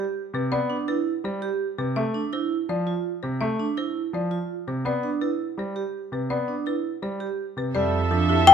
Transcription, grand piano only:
0.34 C3
0.52 B3
1.24 G3
1.78 C3
1.97 A3
2.69 F3
3.23 C3
3.41 A3
4.13 F3
4.67 C3
4.85 B3
5.58 G3
6.12 C3
6.30 B3
7.02 G3
7.57 C3
7.75 G3
8.11 F3
8.47 F3

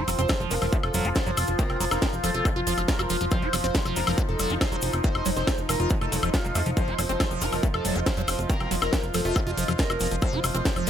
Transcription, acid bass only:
0.08 F#3
0.19 C4
0.29 F3
0.40 F3
0.51 F4
0.62 F3
0.73 A3
0.94 F#3
1.05 F4
1.16 F3
1.27 F#3
1.59 A3
1.80 F#3
2.02 C4
2.24 F3
2.34 F4
2.45 F3
2.56 F4
2.67 F3
2.78 F3
2.88 C4
2.99 F#4
3.10 F3
3.21 F3
3.32 F3
3.42 F4
3.53 F#3
3.64 C4
3.75 F3
3.86 F3
3.96 F4
4.07 F3
4.18 A3
4.39 F#3
4.50 F4
4.61 F3
4.72 F#3
5.04 A3
5.26 F#3
5.47 C4
5.69 F3
5.80 F4
5.91 F3
6.01 F4
6.12 F#3
6.23 F3
6.34 F3
6.45 F#3
6.55 A3
6.66 F3
6.77 F3
6.88 F4
6.99 F#3
7.09 C4
7.20 F3
7.31 F3
7.42 F4
7.52 F3
7.63 A3
7.85 F#3
7.96 F4
8.06 F3
8.17 F#3
8.50 A3
8.71 F#3
8.93 C4
9.14 F3
9.25 F4
9.36 F3
9.47 F4
9.57 F3
9.68 F3
9.79 C4
9.90 F#4
10.01 F3
10.11 F3
10.22 F3
10.33 F4
10.44 F#3
10.55 C4
10.65 F3
10.76 F3

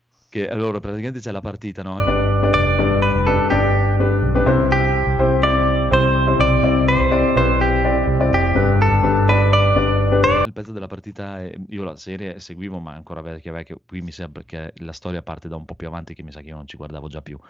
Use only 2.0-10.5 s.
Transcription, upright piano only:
Already playing: G2 B3 D4 G4 B4
2.07 B3 D4 G4 D5
2.42 B3 D4 G4 D5
2.78 G2 B3 D4 G4 D5
3.27 B3 D4 G4 B4
3.50 B3 D4 G4 D5
4.00 B3 D4 G4 B4
4.34 B3 D4 G4 B4
4.46 C3 C4 E4 G4 C5
5.19 C4 E4 G4 C5
5.43 C4 E4 G4 C5
5.91 C4 E4 G4 C5
6.27 C4 E4 G4 C5
6.39 C3
6.63 C4 E4 G4 D5
7.11 C4 E4 G4 D5
7.36 C4 E4 G4 B4
7.83 C4 E4 G4 D5
8.20 C4 E4 G4 D5
8.55 G2 B3 D4 G4 B4
9.03 B3 D4 G4 B4
9.28 B3 D4 G4 D5
9.76 B3 D4 G4 D5
10.11 B3 D4 G4 B4

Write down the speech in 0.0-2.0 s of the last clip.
Che allora praticamente c'è la partita, no?